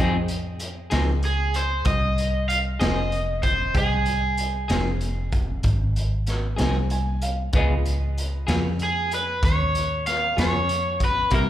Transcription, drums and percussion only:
0.28 closed hi-hat medium
0.59 closed hi-hat medium
0.91 snare medium
0.91 closed hi-hat medium
1.23 closed hi-hat soft
1.54 closed hi-hat soft
1.85 kick loud
1.85 closed hi-hat medium
2.18 closed hi-hat soft
2.49 closed hi-hat soft
2.80 snare loud
2.80 closed hi-hat medium
3.12 closed hi-hat soft
3.43 kick medium
3.43 closed hi-hat medium
3.75 kick loud
3.75 closed hi-hat medium
4.06 closed hi-hat medium
4.37 closed hi-hat medium
4.69 snare medium
4.69 closed hi-hat medium
5.01 closed hi-hat medium
5.32 kick medium
5.32 closed hi-hat medium
5.63 kick loud
5.63 closed hi-hat medium
5.96 closed hi-hat medium
6.27 snare soft
6.27 closed hi-hat soft
6.58 snare medium
6.58 closed hi-hat medium
6.90 closed hi-hat medium
7.22 closed hi-hat medium
7.53 kick loud
7.53 closed hi-hat medium
7.85 closed hi-hat soft
8.18 closed hi-hat soft
8.48 snare medium
8.48 closed hi-hat medium
8.79 closed hi-hat soft
9.11 closed hi-hat medium
9.43 kick loud
9.43 closed hi-hat medium
9.75 closed hi-hat medium
10.06 snare soft
10.06 closed hi-hat medium
10.38 snare medium
10.38 closed hi-hat medium
10.69 closed hi-hat medium
11.00 kick medium
11.00 closed hi-hat medium
11.30 kick medium
11.30 closed hi-hat medium

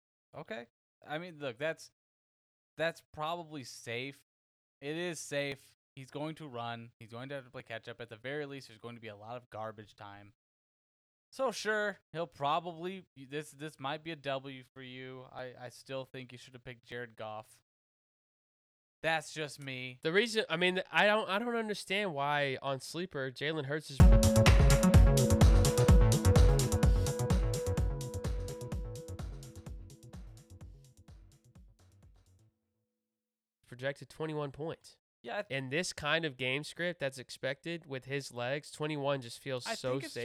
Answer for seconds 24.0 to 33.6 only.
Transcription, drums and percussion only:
24.23 closed hi-hat medium
24.23 open hi-hat loud
24.36 closed hi-hat medium
24.46 kick loud
24.46 snare loud
24.46 clap loud
24.46 closed hi-hat medium
24.46 closed hi-hat soft
24.59 kick medium
24.59 snare soft
24.70 closed hi-hat medium
24.70 open hi-hat medium
24.83 closed hi-hat medium
24.94 kick loud
24.94 closed hi-hat medium
24.94 closed hi-hat soft
25.17 closed hi-hat medium
25.17 open hi-hat loud
25.30 closed hi-hat medium
25.41 kick loud
25.41 snare loud
25.41 closed hi-hat medium
25.41 closed hi-hat soft
25.54 snare soft
25.65 closed hi-hat medium
25.65 open hi-hat medium
25.78 snare soft
25.78 closed hi-hat medium
25.88 kick loud
25.88 closed hi-hat soft
25.88 closed hi-hat medium
26.12 closed hi-hat medium
26.12 open hi-hat loud
26.25 closed hi-hat medium
26.36 kick loud
26.36 snare loud
26.36 closed hi-hat medium
26.36 closed hi-hat soft
26.48 closed hi-hat soft
26.59 closed hi-hat medium
26.59 open hi-hat medium
26.72 closed hi-hat medium
26.83 kick loud
26.83 closed hi-hat soft
26.83 open hi-hat medium
27.06 closed hi-hat medium
27.06 open hi-hat loud
27.19 closed hi-hat medium
27.30 kick loud
27.30 snare loud
27.30 closed hi-hat soft
27.30 closed hi-hat medium
27.53 closed hi-hat medium
27.53 open hi-hat medium
27.67 closed hi-hat medium
27.77 kick loud
27.77 closed hi-hat medium
28.01 closed hi-hat medium
28.01 open hi-hat medium
28.14 closed hi-hat medium
28.24 kick loud
28.24 snare loud
28.24 closed hi-hat medium
28.38 snare soft
28.48 closed hi-hat medium
28.48 open hi-hat medium
28.61 closed hi-hat medium
28.72 kick loud
28.72 closed hi-hat medium
28.95 closed hi-hat medium
28.95 open hi-hat medium
29.08 closed hi-hat medium
29.19 kick loud
29.19 snare loud
29.19 closed hi-hat medium
29.32 snare soft
29.43 closed hi-hat medium
29.43 open hi-hat medium
29.55 snare soft
29.55 closed hi-hat medium
29.66 kick loud
29.66 closed hi-hat medium
29.90 closed hi-hat medium
29.90 open hi-hat medium
30.03 closed hi-hat medium
30.13 kick loud
30.13 snare loud
30.13 closed hi-hat medium
30.27 closed hi-hat soft
30.37 closed hi-hat medium
30.37 open hi-hat medium
30.50 closed hi-hat medium
30.61 kick loud
30.61 closed hi-hat medium
30.61 open hi-hat medium
30.84 closed hi-hat medium
30.84 open hi-hat loud
30.97 closed hi-hat medium
31.08 kick loud
31.08 snare loud
31.08 closed hi-hat medium
31.32 closed hi-hat medium
31.32 open hi-hat medium
31.44 closed hi-hat medium
31.55 kick loud
31.55 closed hi-hat medium
31.79 snare loud
31.79 closed hi-hat medium
31.79 open hi-hat medium
31.92 closed hi-hat medium
31.92 closed hi-hat soft
32.02 kick loud
32.02 closed hi-hat medium
32.14 snare medium
32.14 closed hi-hat medium
32.26 closed hi-hat soft
32.26 open hi-hat medium
32.39 closed hi-hat medium

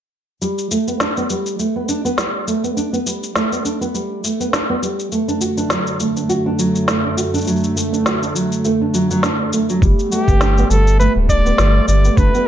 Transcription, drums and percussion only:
0.42 shaker soft
0.58 shaker soft
0.71 shaker medium
0.88 shaker soft
1.00 snare medium
1.00 shaker soft
1.17 shaker soft
1.30 shaker medium
1.46 shaker soft
1.59 shaker soft
1.89 shaker medium
2.06 shaker soft
2.18 snare medium
2.18 shaker soft
2.48 shaker medium
2.64 shaker soft
2.77 shaker soft
2.94 shaker soft
3.07 shaker medium
3.23 shaker soft
3.36 snare medium
3.36 shaker soft
3.53 shaker soft
3.65 shaker medium
3.82 shaker soft
3.95 shaker soft
4.24 shaker medium
4.41 shaker soft
4.53 snare medium
4.53 shaker soft
4.83 shaker medium
4.99 shaker soft
5.12 shaker soft
5.29 shaker soft
5.41 shaker medium
5.58 shaker soft
5.70 snare medium
5.70 shaker soft
5.87 shaker soft
6.00 shaker medium
6.17 shaker soft
6.30 shaker soft
6.59 shaker medium
6.75 shaker soft
6.88 snare medium
6.88 shaker soft
7.18 shaker medium
7.34 shaker soft
7.38 shaker soft
7.41 shaker soft
7.44 shaker soft
7.48 shaker soft
7.56 shaker soft
7.60 shaker soft
7.64 shaker soft
7.77 shaker medium
7.94 shaker soft
8.06 snare medium
8.06 shaker soft
8.23 shaker soft
8.36 shaker medium
8.52 shaker soft
8.65 shaker soft
8.94 shaker medium
9.11 shaker soft
9.23 snare medium
9.23 shaker soft
9.53 shaker medium
9.69 shaker soft
9.82 kick loud
9.82 shaker soft
9.99 shaker soft
10.12 shaker medium
10.28 kick medium
10.28 shaker soft
10.41 snare medium
10.41 shaker soft
10.58 shaker soft
10.71 shaker medium
10.87 shaker soft
11.00 shaker soft
11.29 kick medium
11.29 shaker medium
11.46 shaker soft
11.58 snare medium
11.58 shaker soft
11.88 shaker medium
12.05 shaker soft
12.17 kick loud
12.17 shaker soft
12.35 shaker soft

